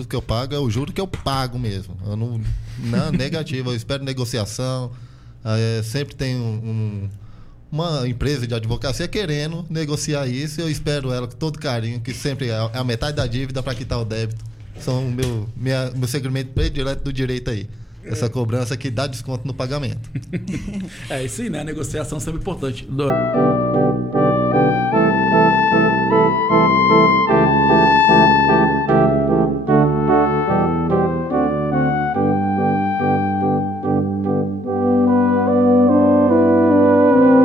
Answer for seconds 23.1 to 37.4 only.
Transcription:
Already playing: tuba B1, cornet E5
23.33 tuba B1, trombone D3, french horn B3, trumpet G4, cornet D5
23.73 trombone D3, french horn B3, trumpet G4
24.13 tuba B1, trombone D3, french horn B3, trumpet G4, cornet D5
24.52 trombone D3, french horn B3, trumpet G4, cornet G5
24.92 tuba C2, trombone E3, french horn A3, trumpet A4, cornet A5
25.32 trombone E3, french horn A3, trumpet A4
25.71 tuba C2, trombone E3, french horn A3, trumpet A4
26.10 trombone E3, french horn A3, trumpet A4, cornet B5
26.49 tuba C2, trombone E3, french horn A3, trumpet A4, cornet C6
26.89 trombone E3, french horn A3, trumpet A4
27.28 tuba C#2, trombone E3, french horn A3, trumpet G4, cornet A5
27.69 trombone E3, french horn A3, trumpet G4
28.08 tuba C#2, trombone E3, french horn A3, trumpet G4
28.48 trombone E3, french horn A3, trumpet G4
28.88 tuba C#2, trombone E3, french horn A3, trumpet G4, cornet E5
29.28 trombone E3, french horn A3, trumpet G4
29.67 tuba D2, trombone D3, french horn A3, trumpet F#4, cornet A4
30.08 trombone D3, french horn A3, trumpet F#4
30.48 tuba E2, trombone B2, french horn G3, trumpet G4
30.89 trombone B2, french horn G3, trumpet G4, cornet C5
31.31 tuba D2, trombone D3, french horn C4, trumpet F#4, cornet D5
31.72 trombone D3, french horn C4, trumpet F#4, cornet F#5
32.15 tuba G2, trombone D3, french horn B3, trumpet G4, cornet G5
32.57 trombone D3, french horn B3, trumpet G4
32.99 tuba G2, trombone D3, french horn B3, trumpet G4
33.41 trombone D3, french horn B3, trumpet G4
33.83 tuba G2, trombone D3, french horn B3, trumpet G4
34.25 trombone D3, french horn B3, trumpet G4
34.66 tuba G2, french horn B3, trombone B3, trumpet G4, cornet D5
35.07 trumpet B4
35.48 trumpet D5
35.89 french horn D4, trumpet C5
36.30 french horn E4, trumpet B4
36.71 french horn D4
37.12 tuba A1, french horn C4, trombone C4

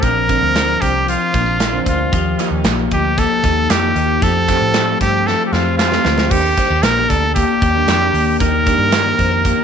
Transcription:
Already playing: clean electric guitar C4
0.01 picked electric bass A#1, steel-string acoustic guitar F3 C4 D4 A#4, clean electric guitar F3, trumpet A#4, kick, closed hi-hat
0.28 steel-string acoustic guitar A#2 D3 F3 C4 D4 A#4, clean electric guitar C4, kick, closed hi-hat
0.42 picked electric bass D2
0.55 clean electric guitar F3, snare, closed hi-hat
0.80 picked electric bass C2, steel-string acoustic guitar F3 C4 D4 A#4, clean electric guitar C4, trumpet G4, kick, closed hi-hat
1.07 steel-string acoustic guitar F3 C4 D4 A#4, clean electric guitar F3, trumpet F4, closed hi-hat
1.32 picked electric bass A#1, steel-string acoustic guitar F3 C4 D4 A#4, clean electric guitar A#3, kick, closed hi-hat
1.46 clean electric guitar C4
1.60 clean electric guitar F3, snare, closed hi-hat
1.72 steel-string acoustic guitar A#2 D3 F3 C4 D4 A#4
1.86 picked electric bass D2, clean electric guitar C4, trumpet F4, kick, closed hi-hat
2.12 picked electric bass D#2, steel-string acoustic guitar F3 A#3 F4 G4, clean electric guitar F3, kick, closed hi-hat
2.39 steel-string acoustic guitar D#3 F3 A#3 F4 G4, clean electric guitar D#4, clap, closed hi-hat
2.51 picked electric bass D#2
2.64 picked electric bass A#1, clean electric guitar A#3, snare, clap, closed hi-hat
2.91 picked electric bass D2, steel-string acoustic guitar F3 A#3 F4 G4, clean electric guitar D#4, trumpet G4, kick, closed hi-hat
3.17 steel-string acoustic guitar F3 A#3 F4 G4, clean electric guitar A#3, trumpet A4, kick, closed hi-hat
3.43 picked electric bass D#2, steel-string acoustic guitar F3 A#3 F4 G4, clean electric guitar D#4, kick, closed hi-hat
3.70 picked electric bass F2, clean electric guitar A#3, trumpet G4, snare, clap, closed hi-hat
3.83 steel-string acoustic guitar D#3 F3 A#3 F4 G4
3.96 picked electric bass D#2, clean electric guitar D#4, closed hi-hat
4.21 picked electric bass F2, clean electric guitar F3, steel-string acoustic guitar A3 C4 F4 G4, trumpet A4, kick, closed hi-hat
4.48 steel-string acoustic guitar F3 A3 C4 F4 G4, clean electric guitar C4, kick, clap, closed hi-hat
4.61 picked electric bass A2
4.74 clean electric guitar A3, snare, clap, closed hi-hat
4.99 picked electric bass G2, steel-string acoustic guitar A3 C4 F4 G4, clean electric guitar C4, trumpet G4, kick, closed hi-hat
5.26 steel-string acoustic guitar A3 C4 F4 G4, clean electric guitar A3, trumpet A4, snare
5.46 trumpet G4
5.52 picked electric bass F2, steel-string acoustic guitar A3 C4 F4 G4, clean electric guitar C4, trumpet F4, snare
5.78 clean electric guitar A3, trumpet F4, snare, clap
5.91 steel-string acoustic guitar F3 A3 C4 F4 G4, snare
6.05 picked electric bass D2, clean electric guitar C4, snare
6.18 snare
6.31 picked electric bass D#2, steel-string acoustic guitar D#3 G3 A#3 D4 G4, trumpet G4, kick, crash
6.57 steel-string acoustic guitar D#3 G3 A#3 D4 G4, clean electric guitar C4, kick, closed hi-hat
6.70 picked electric bass D#2, clean electric guitar D4
6.83 picked electric bass A#1, clean electric guitar A#3, trumpet A#4, snare, clap, closed hi-hat
6.97 steel-string acoustic guitar A#3 D4 G4
7.10 picked electric bass D2, clean electric guitar D4, trumpet A4, kick, closed hi-hat
7.35 steel-string acoustic guitar G3 A#3 D4, clean electric guitar A#3, trumpet G4, kick, closed hi-hat
7.39 steel-string acoustic guitar G4
7.62 picked electric bass D#2, clean electric guitar G4, kick, closed hi-hat
7.75 steel-string acoustic guitar D#3 G3 A#3 D4 G4
7.87 picked electric bass F2, clean electric guitar D4, snare, clap, closed hi-hat
8.01 steel-string acoustic guitar A#3 D4 G4
8.13 picked electric bass D#2, clean electric guitar A#3, open hi-hat
8.40 picked electric bass D#2, steel-string acoustic guitar D#3 G3 A#3 D4 G4, clean electric guitar D#3, trumpet A#4, kick, closed hi-hat
8.66 steel-string acoustic guitar D#3 G3 A#3 D4 G4, clean electric guitar D4, kick, closed hi-hat
8.78 picked electric bass G2
8.92 clean electric guitar A#3, snare, clap, closed hi-hat
9.05 steel-string acoustic guitar A#3 D4 G4
9.18 picked electric bass F2, clean electric guitar C4, kick, closed hi-hat
9.31 clean electric guitar D4
9.44 steel-string acoustic guitar G3 A#3 D4 G4, clean electric guitar A#3, kick, closed hi-hat

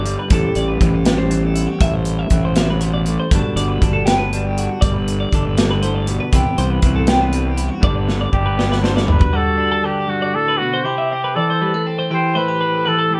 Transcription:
Already playing: fingered electric bass G1, clean electric guitar D3 D4 D5
0.06 clean electric guitar G2, closed hi-hat
0.19 clean electric guitar B4
0.30 fingered electric bass A1, clean electric guitar A2 E3 G3 C4 G4 A4, kick, closed hi-hat
0.55 fingered electric bass A1, clean electric guitar D5, closed hi-hat
0.68 clean electric guitar B4
0.81 fingered electric bass A1, clean electric guitar E3 C4, kick, closed hi-hat
0.94 clean electric guitar A4
1.05 clean electric guitar G3 G4, snare, closed hi-hat
1.18 clean electric guitar C5
1.30 clean electric guitar E2 C4, closed hi-hat
1.43 clean electric guitar A4
1.55 clean electric guitar E4, closed hi-hat
1.67 clean electric guitar F#4 G4
1.81 fingered electric bass A1, clean electric guitar A2 E5, kick, closed hi-hat
1.94 clean electric guitar C5
2.05 closed hi-hat
2.19 clean electric guitar E5
2.30 fingered electric bass A1, clean electric guitar E3 C4, kick, closed hi-hat
2.45 clean electric guitar C5
2.56 clean electric guitar C3 E5, snare, closed hi-hat
2.70 clean electric guitar B4
2.81 clean electric guitar B2 C5, closed hi-hat
2.94 clean electric guitar D5
3.06 clean electric guitar A2, closed hi-hat
3.20 clean electric guitar C5
3.31 fingered electric bass G1, clean electric guitar G2 D3 B3 D4 A4, kick, closed hi-hat
3.35 clean electric guitar F#4
3.56 fingered electric bass G1, clean electric guitar D5, closed hi-hat
3.68 clean electric guitar B4
3.82 fingered electric bass G1, clean electric guitar D3 D4, kick, closed hi-hat
3.93 clean electric guitar A4
4.06 clean electric guitar B3 G4, snare, closed hi-hat
4.18 clean electric guitar B4
4.33 clean electric guitar G2 D4, closed hi-hat
4.44 clean electric guitar G4
4.58 clean electric guitar F#4, closed hi-hat
4.70 clean electric guitar F#4
4.81 fingered electric bass G1, clean electric guitar G2 D5, kick, closed hi-hat
4.94 clean electric guitar B4
5.08 closed hi-hat
5.20 clean electric guitar D5
5.33 fingered electric bass G1, clean electric guitar D3 D4, kick, closed hi-hat
5.45 clean electric guitar B4
5.58 clean electric guitar G2 D5, snare, closed hi-hat
5.71 clean electric guitar B4
5.83 clean electric guitar A2 C5, closed hi-hat
5.95 clean electric guitar D5
6.07 clean electric guitar B2, closed hi-hat
6.20 clean electric guitar B4
6.33 fingered electric bass C2, clean electric guitar C3 E3 B3 C4 E4 G4, kick, closed hi-hat
6.58 fingered electric bass C2, clean electric guitar C5, closed hi-hat
6.70 clean electric guitar B4
6.82 fingered electric bass C2, clean electric guitar E3 C4, kick, closed hi-hat
6.96 clean electric guitar A4
7.07 clean electric guitar B3 G4, snare, closed hi-hat
7.21 clean electric guitar B4
7.33 clean electric guitar G2 C4, closed hi-hat
7.47 clean electric guitar G4
7.57 clean electric guitar E4, closed hi-hat
7.68 clean electric guitar F#4
7.80 fingered electric bass G1, clean electric guitar G2 D3 B3 D4 D5, kick, high tom
7.96 clean electric guitar B4
8.09 snare
8.21 clean electric guitar D5
8.32 fingered electric bass G1, clean electric guitar D3 D4, trumpet G4, kick
8.46 clean electric guitar B4
8.57 clean electric guitar B3 D5, snare
8.72 clean electric guitar B4, snare
8.82 clean electric guitar G2 D4 C5, snare
8.96 clean electric guitar D5, snare
9.07 clean electric guitar E4, floor tom
9.11 trumpet B4
9.19 clean electric guitar F#4 B4, kick
9.33 clean electric guitar G2 F#4 D5, trumpet A4
9.57 clean electric guitar D4 B4
9.72 clean electric guitar A4
9.83 clean electric guitar D3 B4, trumpet G4
9.98 clean electric guitar A4
10.07 clean electric guitar G2, trumpet F#4
10.22 clean electric guitar D5
10.34 clean electric guitar A2, trumpet A4
10.48 clean electric guitar B4
10.58 trumpet F#4
10.62 clean electric guitar B2
10.73 clean electric guitar C5
10.84 clean electric guitar C3 E4, trumpet G4
10.98 clean electric guitar E5
11.11 clean electric guitar C4 C5
11.24 clean electric guitar B4
11.35 clean electric guitar E3 D5, trumpet A4
11.50 clean electric guitar C5
11.62 clean electric guitar G3 B4
11.74 clean electric guitar A3
11.86 clean electric guitar C4 A4
11.99 clean electric guitar C5
12.11 clean electric guitar E3 G4, trumpet C5
12.35 clean electric guitar A2 E4 C5, trumpet B4
12.48 clean electric guitar G4
12.61 clean electric guitar C4 B4
12.74 clean electric guitar A4
12.85 clean electric guitar E3 B4, trumpet A4
12.98 clean electric guitar A4
13.11 clean electric guitar A2, trumpet G4

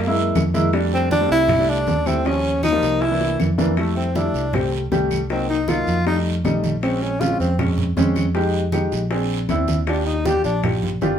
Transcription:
Already playing: fingered electric bass F#2, tenor saxophone A#3
0.07 upright piano G#3 A#3 E4
0.16 high conga
0.35 fingered electric bass F2, high bongo, low bongo, high conga, short guiro, claves
0.54 upright piano G#3 A#3 E4, high bongo, high conga, short guiro
0.73 upright piano G3 A3 D4, high bongo, high conga, long guiro, claves
0.92 tenor saxophone C4, high bongo, high conga
1.11 tenor saxophone D4, high bongo, high conga, short guiro
1.21 upright piano G3 A3 C4
1.30 fingered electric bass C2, tenor saxophone E4, high bongo, high conga, short guiro
1.49 high bongo, high conga, low conga, long guiro, claves
1.58 upright piano G3 A3 D4
1.68 tenor saxophone D4, high conga
1.87 fingered electric bass D#2, high bongo, low bongo, high conga, short guiro
2.06 upright piano G3 A3 E4, tenor saxophone C4, high bongo, high conga, short guiro, claves
2.25 upright piano F3 G3 C#4, tenor saxophone C#4, high bongo, high conga, long guiro
2.44 high bongo, high conga
2.63 tenor saxophone D#4, high bongo, high conga, short guiro, claves
2.72 upright piano F3 G3 A#3
2.82 fingered electric bass C2, high bongo, short guiro
3.01 tenor saxophone E4, high bongo, high conga, long guiro
3.11 upright piano E3 A#3 D4
3.20 high bongo, high conga
3.39 fingered electric bass F2, low bongo, high conga, short guiro, claves
3.58 upright piano E3 A#3 D4, low bongo, high conga, short guiro
3.77 upright piano G3 A3 E4, tenor saxophone A3, high bongo, high conga, long guiro, claves
3.96 tenor saxophone C4, high bongo, high conga
4.15 upright piano G3 A3 E4, tenor saxophone D4, high bongo, high conga, short guiro
4.34 fingered electric bass C2, high bongo, high conga, short guiro
4.53 upright piano G3 A3 G4, tenor saxophone C4, high bongo, high conga, low conga, long guiro, claves
4.72 high conga
4.91 fingered electric bass C2, upright piano G3 A3 G4, high bongo, low bongo, high conga, short guiro
5.11 high bongo, high conga, short guiro, claves
5.30 upright piano F#3 A#3 D#4, tenor saxophone C4, high bongo, high conga, long guiro
5.49 tenor saxophone D#4, high bongo, high conga
5.68 upright piano F#3 A#3 D#4, tenor saxophone F4, high bongo, high conga, short guiro, claves
5.87 fingered electric bass F2, high bongo, high conga, short guiro
6.06 upright piano G3 A3 D#4, tenor saxophone D#4, high bongo, high conga, long guiro
6.25 high conga
6.44 fingered electric bass A#1, upright piano G3 A3 D#4, high bongo, low bongo, high conga, short guiro, claves
6.64 high bongo, high conga, short guiro
6.83 upright piano G#3 C4 C#4, tenor saxophone C4, high bongo, high conga, long guiro, claves
7.02 tenor saxophone C#4, high bongo, high conga
7.20 upright piano G#3 C4 C#4, tenor saxophone F4, high bongo, high conga, short guiro
7.39 fingered electric bass F2, tenor saxophone C4, high bongo, high conga, short guiro
7.59 upright piano G#3 C4 C#4, high bongo, high conga, low conga, long guiro, claves
7.78 high conga, low conga
7.97 fingered electric bass F2, upright piano G#3 C4 C#4, high bongo, low bongo, high conga, short guiro
8.16 high bongo, high conga, short guiro, claves
8.35 upright piano G#3 D#4 G4, high bongo, high conga, long guiro
8.53 high bongo, high conga
8.72 upright piano G#3 D#4 G4, high bongo, high conga, short guiro, claves
8.92 fingered electric bass A#1, high bongo, high conga, short guiro
9.11 upright piano C4 D4 G#4, high bongo, high conga, long guiro
9.30 high conga
9.49 fingered electric bass D#2, upright piano C4 D4 E4, high bongo, low bongo, high conga, short guiro, claves
9.68 high bongo, high conga, short guiro
9.87 upright piano D4 F4 G4, tenor saxophone D4, high bongo, high conga, long guiro, claves
10.06 tenor saxophone D#4, high bongo, high conga
10.25 upright piano D4 F4 G4, tenor saxophone G4, high bongo, high conga, short guiro
10.44 fingered electric bass A#1, tenor saxophone D4, high bongo, high conga, short guiro
10.63 upright piano D4 F4 G4, high bongo, high conga, low conga, long guiro, claves
10.83 high conga, low conga
11.01 fingered electric bass G1, upright piano D4 F4 G4, high bongo, low bongo, high conga, short guiro

